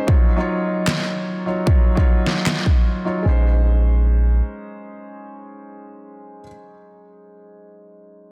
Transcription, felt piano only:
Already playing: G#3 D#4 C5
0.07 F#3 D#4 F4 C#5
0.36 F#3 D#4 F4 C#5
1.46 F#3 D#4 F4 C#5
1.66 F#3 D#4 F4 C#5
1.95 F#3 D#4 F4
1.99 C#5
3.05 F#3 D#4 F4 C#5
3.23 G#3 C#4 D#4
3.29 C5

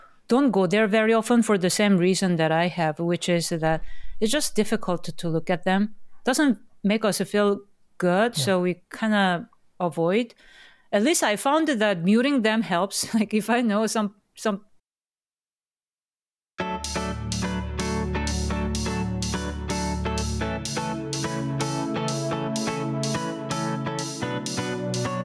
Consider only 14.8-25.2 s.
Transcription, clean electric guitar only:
16.60 F#3 A3 D4 A4
16.96 F#3 A3 D4 A4
17.43 F#3 A3 D4 B4
17.79 F#3 A3 D4 A4
18.15 F#3 A3 D4 A4
18.50 F#3 A3 D4 A4
18.86 F#3 A3 D4 A4
19.34 F#3 A3 D4 B4
19.69 F#3 A3 D4 A4
20.05 F#3 A3 D4 A4
20.41 E3 A3 C#4 A4
20.77 E3 A3 C#4 A4
21.24 E3 A3 C#4 B4
21.60 E3 A3 C#4 A4
21.96 E3 A3 C#4 A4
22.31 E3 A3 C#4 A4
22.67 E3 A3 C#4 A4
23.15 E3 A3 C#4 B4
23.50 E3 A3 C#4 A4
23.86 E3 A3 C#4 A4
24.22 B2 F#3 B3 D4 B4
24.57 B2 F#3 B3 D4 B4
25.05 B2 F#3 B3 D4 C#5

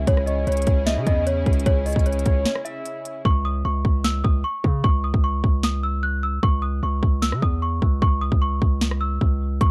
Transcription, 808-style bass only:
0.07 C#2
0.47 C#2
0.67 C#2
0.97 C#3
1.07 E2
1.46 C#2
1.66 C#2
1.96 C#2
2.26 C#2
3.25 C#2
3.65 C#2
3.85 C#2
4.24 C#2
4.64 C#3
4.84 C#2
5.14 C#2
5.44 C#2
6.43 C#2
6.83 C#2
7.03 C#2
7.32 C#3
7.42 E2
7.82 C#2
8.02 C#2
8.32 C#2
8.62 C#2
9.21 C#2
9.61 C#2

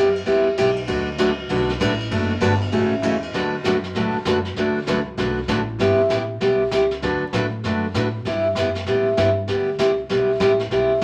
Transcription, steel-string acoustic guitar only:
0.26 G3 B3 E4 G4
0.58 G3 B3 E4 G4
0.87 D3 F#3 A3 D4 F#4 B4
1.18 D3 F#3 A3 D4 F#4 B4
1.49 D3 F#3 A3 D4 F#4 B4
1.80 D3 F#3 A3 D4 F#4 B4
2.11 D3 F#3 A3 D4 F#4 B4
2.41 D3 F#3 A3 D4 F#4 B4
2.72 C#3 E3 A3 C#4 F#4
3.03 C#3 E3 A3 C#4 F#4
3.33 D3 F#3 A3 D4 F#4 B4
3.65 D3 F#3 A3 D4 F#4 B4
3.96 D3 F#3 A3 D4 F#4 B4
4.26 D3 F#3 A3 D4 F#4 B4
4.57 D3 F#3 A3 D4 F#4 B4
4.87 D3 F#3 A3 D4 F#4 B4
5.17 D3 F#3 A3 D4 F#4 B4
5.48 D3 F#3 A3 D4 F#4 B4
5.80 G3 B3 E4 G4
6.10 G3 B3 E4 G4
6.41 G3 B3 E4 G4
6.72 G3 B3 E4 G4
7.03 D3 F#3 A3 D4 F#4 B4
7.34 D3 F#3 A3 D4 F#4 B4
7.65 D3 F#3 A3 D4 F#4 B4
7.95 D3 F#3 A3 D4 F#4 B4
8.26 G3 B3 E4 G4
8.58 G3 B3 E4 G4
8.87 G3 B3 E4 G4
9.17 G3 B3 E4 G4
9.48 G3 B3 E4 G4
9.79 G3 B3 E4 G4
10.10 G3 B3 E4 G4
10.40 G3 B3 E4 G4
10.71 G3 B3 E4 G4

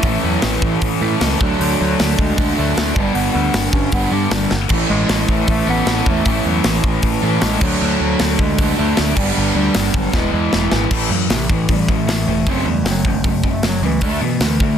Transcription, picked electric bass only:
0.03 A1
0.23 E2
0.43 A1
0.62 A1
0.82 A1
1.01 A2
1.21 C#2
1.41 D2
1.60 D2
1.81 D2
2.00 D2
2.19 D2
2.38 D2
2.58 D2
2.78 D2
2.96 G1
3.14 G1
3.35 D2
3.54 G1
3.73 G1
3.92 G1
4.11 G2
4.31 G1
4.52 G1
4.70 A1
4.90 A1
5.10 A1
5.28 A1
5.48 A1
5.67 A1
5.86 A1
6.07 E2
6.26 A1
6.45 E2
6.65 A1
6.83 A1
7.03 A1
7.23 A2
7.42 A1
7.61 D2
7.81 D2
8.00 D2
8.21 D2
8.39 D2
8.59 D2
8.79 D2
8.99 D2
9.16 G1
9.37 G1
9.55 D2
9.75 G1
9.94 G1
10.14 E1
10.33 E2
10.53 E1
10.72 G#1
10.91 A1
11.09 F#2
11.30 A1
11.50 A1
11.69 A1
12.07 A1
12.26 E1
12.47 F#1
12.65 E2
12.84 F#1
13.05 F#1
13.24 F#1
13.62 F#1
13.82 C#2
14.01 D2
14.21 B2
14.40 D2
14.60 D2

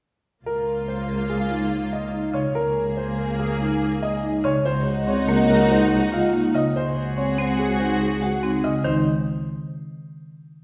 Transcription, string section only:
0.45 A#3 F4
2.55 A#3 G#4
4.66 D#4 F#4
6.75 F#4 G#4

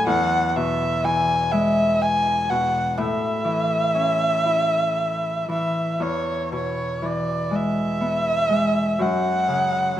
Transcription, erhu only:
0.07 F#5
0.49 F#5
0.56 E5
1.04 G#5
1.52 E5
2.01 G#5
2.49 F#5
2.97 E5
5.52 E5
6.02 C#5
6.55 C#5
7.05 D5
7.55 E5
9.01 F#5

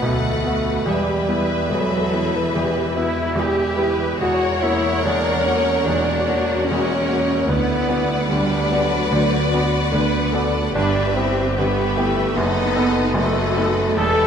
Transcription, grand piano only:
Already playing: B1 B2 B3 F#4
0.02 B1 B2
0.44 B3 F#4
0.85 E1 E2
1.28 B3 E4
1.71 E1 E2
2.14 B3 E4
2.55 E1 E2
2.97 B3 E4
3.35 E1 E2
3.78 B3 E4
4.21 E1 E2
4.63 A#3 C#4 F#4
5.05 E1 E2
5.46 A#3 C#4 F#4
5.86 E1 E2
6.28 A#3 C#4 F#4
6.70 E1 E2
7.08 A#3 C#4 F#4
7.47 D2 D3
7.89 B3 D4 F#4
8.31 D2 D3
8.71 B3 D4 F#4
9.11 D2 D3
9.54 B3 D4 F#4
9.93 D2 D3
10.34 B3 D4 F#4
10.75 G1 G2
11.16 B3 E4 G4
11.58 G1 G2
11.97 B3 E4 G4
12.37 F#1 F#2
12.76 B3 D#4 A4
13.14 F#1 F#2
13.57 B3 D#4 A4
13.96 E1 E2

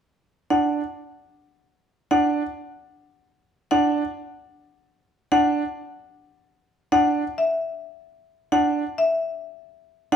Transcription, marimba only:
0.50 F#5
2.11 F#5
3.71 F#5
5.32 F#5
6.92 F#5
7.38 E5
8.52 F#5
8.98 E5
10.12 F#5

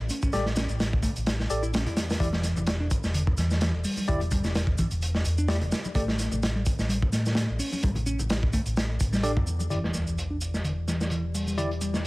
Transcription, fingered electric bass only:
0.33 A1
0.70 A1
1.17 A1
1.50 A1
1.86 E2
2.20 E1
2.57 E1
3.03 E1
3.37 E2
3.74 E1
4.08 E1
4.44 E1
4.91 E1
5.25 E2
5.62 E1
5.95 A1
6.32 A1
6.79 A1
7.13 A2
7.49 A1
7.84 A1
8.19 A1
8.66 A1
9.00 A1
9.37 E2
9.70 E1

